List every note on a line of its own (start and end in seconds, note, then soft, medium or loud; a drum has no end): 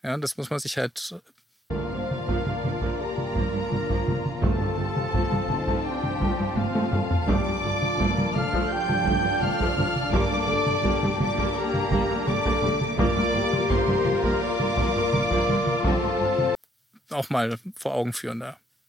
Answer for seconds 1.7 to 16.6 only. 1.70 2.60 G2 medium
1.70 4.43 A#3 medium
1.70 4.38 D4 soft
1.70 2.97 F4 medium
1.70 7.24 F4 medium
1.70 7.25 F4 medium
1.70 1.93 A#4 medium
1.70 4.43 A#4 medium
1.70 4.39 D5 medium
1.70 2.99 F5 medium
1.74 1.82 G2 soft
1.74 1.82 F3 soft
1.74 1.81 A3 medium
1.92 2.00 G1 medium
1.92 2.00 G2 soft
1.92 1.99 F3 soft
1.92 1.99 A#3 soft
1.92 2.29 C5 medium
2.10 2.18 G2 soft
2.10 2.17 F3 medium
2.10 taiko mid medium
2.28 2.35 G1 medium
2.28 2.35 G2 medium
2.28 2.45 F3 medium
2.28 2.44 A#3 medium
2.28 3.00 A#4 medium
2.28 taiko medium
2.46 2.53 G2 medium
2.46 2.53 F3 soft
2.46 2.53 A3 medium
2.46 taiko mid soft
2.63 2.72 G1 soft
2.63 2.71 G2 medium
2.63 2.71 F3 medium
2.63 2.71 A#3 medium
2.63 taiko mid medium
2.81 2.89 G2 medium
2.81 2.98 F3 medium
2.81 2.98 A#3 medium
2.81 taiko medium
2.99 3.36 G4 medium
2.99 4.25 A#4 medium
2.99 4.39 A#5 loud
3.17 3.24 G2 soft
3.17 3.24 F3 soft
3.17 3.24 A#3 medium
3.17 taiko mid soft
3.35 3.43 G1 medium
3.35 3.42 G2 medium
3.35 3.51 F3 medium
3.35 3.52 A#3 medium
3.35 4.25 F4 medium
3.35 taiko medium
3.52 3.60 G2 medium
3.52 3.59 F3 medium
3.52 3.60 A3 medium
3.70 3.78 G1 medium
3.70 3.78 G2 medium
3.70 3.78 F3 medium
3.70 3.78 A#3 medium
3.70 taiko mid medium
3.88 3.95 G2 medium
3.88 4.05 F3 medium
3.88 4.05 A#3 medium
3.88 taiko medium
4.07 4.14 G1 medium
4.07 4.14 G2 medium
4.07 4.14 F3 medium
4.07 4.14 A3 medium
4.07 taiko mid medium
4.26 taiko mid medium
4.41 4.49 G1 medium
4.41 4.49 G2 medium
4.41 5.46 G2 medium
4.41 4.59 F3 medium
4.41 4.59 A3 medium
4.41 7.28 C4 medium
4.41 7.24 C4 medium
4.41 5.82 A4 medium
4.41 4.77 A4 medium
4.41 7.28 C5 medium
4.41 10.14 A5 medium
4.41 5.83 A5 loud
4.41 taiko loud
4.60 4.67 G2 medium
4.60 4.68 F3 medium
4.60 4.68 G3 medium
4.78 4.85 G1 medium
4.78 4.85 G2 medium
4.78 4.85 F3 medium
4.78 4.85 A3 medium
4.78 5.14 G4 medium
4.96 5.03 G2 medium
4.96 5.03 F3 medium
4.96 taiko mid medium
5.13 5.21 G1 medium
5.13 5.20 G2 medium
5.13 5.31 F3 medium
5.13 5.31 A3 medium
5.13 5.50 F4 medium
5.13 taiko medium
5.31 5.38 G2 medium
5.31 5.39 F3 medium
5.31 5.39 G3 medium
5.31 taiko mid medium
5.49 5.56 G1 medium
5.49 5.56 G2 medium
5.49 5.57 F3 medium
5.49 5.57 A3 medium
5.49 5.86 D#4 medium
5.49 taiko mid medium
5.67 5.74 G2 medium
5.67 5.84 F3 medium
5.67 5.84 A3 medium
5.67 taiko medium
5.85 6.57 D4 medium
5.85 6.55 G4 medium
5.85 6.57 G5 loud
6.02 6.10 G2 medium
6.02 6.10 F3 medium
6.02 6.10 A3 medium
6.02 taiko mid soft
6.20 6.28 G1 medium
6.20 6.28 G2 loud
6.20 6.36 F3 medium
6.20 6.37 A3 medium
6.20 taiko medium
6.37 6.46 G2 medium
6.37 6.45 F3 medium
6.37 6.45 G3 medium
6.55 6.64 G1 medium
6.55 6.64 G2 medium
6.55 6.63 F3 medium
6.55 6.63 A3 medium
6.55 6.92 C4 medium
6.55 7.28 F4 medium
6.55 7.27 F5 loud
6.55 taiko high medium
6.74 6.82 G2 medium
6.74 6.90 F3 medium
6.74 6.91 A3 medium
6.74 taiko high medium
6.91 6.99 G1 medium
6.91 7.00 G2 medium
6.91 6.98 F3 medium
6.91 6.99 G3 medium
6.91 7.28 A4 medium
6.91 taiko low-mid medium
7.11 taiko low loud
7.27 7.35 G1 medium
7.27 7.35 G2 medium
7.27 10.13 F3 medium
7.27 7.44 F3 medium
7.27 7.44 A3 medium
7.27 13.00 D4 medium
7.27 10.09 F4 medium
7.27 7.63 G4 medium
7.27 12.99 A4 medium
7.27 12.98 D5 medium
7.27 8.33 D5 loud
7.27 8.35 D6 loud
7.27 taiko loud
7.45 7.53 G2 medium
7.45 7.52 F3 medium
7.45 7.52 G3 medium
7.63 7.71 G1 medium
7.63 7.71 G2 medium
7.63 7.70 F3 medium
7.63 7.70 A3 medium
7.63 8.00 F4 medium
7.80 7.89 G2 medium
7.80 7.88 F3 medium
7.80 taiko mid medium
7.98 8.06 G1 medium
7.98 8.06 G2 medium
7.98 8.15 F3 medium
7.98 8.15 A3 medium
7.98 8.36 A#3 medium
7.98 taiko medium
8.16 8.25 G2 medium
8.16 8.24 F3 medium
8.16 8.24 G3 medium
8.16 taiko mid medium
8.34 8.41 G1 medium
8.34 8.42 G2 medium
8.34 8.42 F3 medium
8.34 8.42 A3 medium
8.34 8.72 A4 medium
8.34 8.71 F5 medium
8.34 8.71 F6 loud
8.34 taiko mid medium
8.52 8.60 G2 medium
8.52 8.69 F3 loud
8.52 8.69 A3 loud
8.52 taiko medium
8.71 9.07 G4 medium
8.71 9.42 G5 loud
8.71 9.42 G6 loud
8.88 8.96 G2 medium
8.88 8.95 F3 medium
8.88 8.95 A3 medium
8.88 taiko mid medium
9.05 9.12 G1 loud
9.05 9.13 G2 loud
9.05 9.22 F3 medium
9.05 9.23 A3 loud
9.05 10.12 F4 medium
9.05 taiko medium
9.23 9.31 G2 medium
9.23 9.31 F3 medium
9.23 9.31 G3 medium
9.40 9.48 G1 medium
9.40 9.49 G2 medium
9.40 9.49 F3 medium
9.40 9.49 A3 medium
9.40 10.14 F5 loud
9.40 10.14 F6 loud
9.40 taiko mid medium
9.60 9.67 G2 medium
9.60 9.76 F3 loud
9.60 9.77 A3 medium
9.60 taiko medium
9.77 9.84 G1 medium
9.77 9.85 G2 medium
9.77 9.85 F3 medium
9.77 9.85 G3 medium
9.77 taiko mid medium
9.96 taiko mid medium
10.12 10.19 G1 loud
10.12 10.21 G2 loud
10.12 10.30 G3 loud
10.12 10.49 A#3 loud
10.12 15.85 A#3 loud
10.12 10.30 A#3 loud
10.12 12.99 G4 medium
10.12 11.19 D5 loud
10.12 11.18 D6 loud
10.12 taiko loud
10.31 10.38 G2 medium
10.31 10.38 G3 medium
10.31 10.38 A3 medium
10.48 10.55 G1 medium
10.48 10.56 G2 medium
10.48 10.56 G3 medium
10.48 10.56 A#3 medium
10.48 10.85 A4 loud
10.66 10.74 G2 medium
10.66 10.73 G3 medium
10.66 10.73 A3 medium
10.66 taiko mid medium
10.83 10.91 G1 medium
10.83 10.92 G2 loud
10.83 11.00 G3 medium
10.83 11.01 A#3 loud
10.83 11.19 G4 medium
10.83 taiko medium
11.01 11.10 G2 medium
11.01 11.09 G3 medium
11.01 11.09 A3 medium
11.01 taiko mid medium
11.19 11.27 G1 medium
11.19 11.28 G2 medium
11.19 11.27 G3 medium
11.19 11.27 A#3 medium
11.19 11.56 F4 medium
11.19 11.56 D5 medium
11.19 11.56 D6 loud
11.19 taiko mid medium
11.37 11.45 G2 medium
11.37 11.55 G3 medium
11.37 11.55 A#3 loud
11.37 taiko medium
11.56 12.28 A#3 loud
11.56 12.26 G4 medium
11.56 12.28 A#5 loud
11.73 11.81 G2 medium
11.73 11.81 G3 medium
11.73 11.81 A#3 medium
11.73 taiko mid medium
11.91 11.99 G1 loud
11.91 11.99 G2 loud
11.91 12.08 G3 loud
11.91 12.08 A#3 loud
11.91 taiko medium
12.09 12.17 G2 medium
12.09 12.17 G3 medium
12.09 12.17 A3 medium
12.26 12.34 G1 medium
12.26 12.34 G2 medium
12.26 12.34 G3 medium
12.26 12.34 A#3 medium
12.26 12.81 A4 medium
12.26 12.82 D5 loud
12.26 12.97 D6 loud
12.26 taiko mid medium
12.44 12.52 G2 loud
12.44 12.60 G3 loud
12.44 12.61 A#3 medium
12.44 taiko medium
12.62 12.70 G1 medium
12.62 12.70 G2 medium
12.62 12.69 G3 medium
12.62 12.70 A3 medium
12.62 taiko mid medium
12.81 taiko mid medium
12.98 13.06 G1 loud
12.98 13.06 G2 loud
12.98 13.15 F3 loud
12.98 13.15 A#3 loud
12.98 16.55 F4 medium
12.98 16.55 F4 loud
12.98 13.34 A#4 medium
12.98 15.85 A#4 loud
12.98 15.81 A#4 medium
12.98 13.69 D5 loud
12.98 15.81 D5 medium
12.98 13.69 D6 loud
12.98 taiko loud
13.16 13.24 G2 medium
13.16 13.23 F3 medium
13.16 13.24 A3 medium
13.33 13.41 G1 medium
13.33 13.42 G2 medium
13.33 13.41 F3 medium
13.33 13.41 A#3 medium
13.33 14.41 G4 loud
13.52 13.60 G2 medium
13.52 13.59 F3 medium
13.52 taiko mid medium
13.70 13.77 G1 medium
13.70 13.78 G2 loud
13.70 13.85 F3 loud
13.70 13.87 A#3 medium
13.70 14.24 C5 medium
13.70 14.24 C6 loud
13.70 taiko medium
13.87 13.96 G2 medium
13.87 13.94 F3 medium
13.87 13.94 A3 medium
13.87 taiko mid medium
14.04 14.13 G1 medium
14.04 14.13 G2 medium
14.04 14.12 F3 medium
14.04 14.12 A#3 medium
14.04 taiko mid medium
14.23 14.31 G2 medium
14.23 14.40 F3 medium
14.23 14.40 A#3 medium
14.23 14.42 A#4 medium
14.23 14.42 A#5 medium
14.23 taiko medium
14.42 14.78 F4 medium
14.42 15.85 D5 loud
14.42 15.82 D6 loud
14.59 14.67 G2 medium
14.59 14.66 F3 medium
14.59 14.67 A#3 medium
14.59 taiko mid medium
14.77 14.84 G1 medium
14.77 14.85 G2 loud
14.77 14.94 F3 medium
14.77 14.94 A#3 medium
14.77 15.86 A#4 medium
14.77 taiko medium
14.95 15.03 G2 medium
14.95 15.02 F3 medium
14.95 15.02 A3 medium
15.13 15.20 G1 medium
15.13 15.21 G2 medium
15.13 15.20 F3 medium
15.13 15.20 A#3 medium
15.13 taiko mid medium
15.31 15.38 G2 medium
15.31 15.48 F3 medium
15.31 15.48 A#3 medium
15.31 taiko medium
15.48 15.56 G1 medium
15.48 15.57 G2 medium
15.48 15.56 F3 medium
15.48 15.56 A3 medium
15.48 taiko mid medium
15.67 taiko mid medium
15.84 15.92 G1 medium
15.84 15.93 G2 medium
15.84 16.01 F3 medium
15.84 16.02 C4 medium
15.84 16.55 C4 medium
15.84 16.55 A4 medium
15.84 16.55 C5 medium
15.84 16.55 A5 loud
15.84 taiko loud
16.03 16.10 G2 medium
16.03 16.10 F3 medium
16.03 16.10 A#3 medium
16.20 16.27 G1 medium
16.20 16.28 G2 medium
16.20 16.28 F3 medium
16.20 16.28 C4 medium
16.38 16.46 G2 medium
16.38 16.46 F3 medium
16.38 16.45 A3 medium
16.38 taiko mid medium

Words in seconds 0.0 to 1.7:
Ja, das muss man sich halt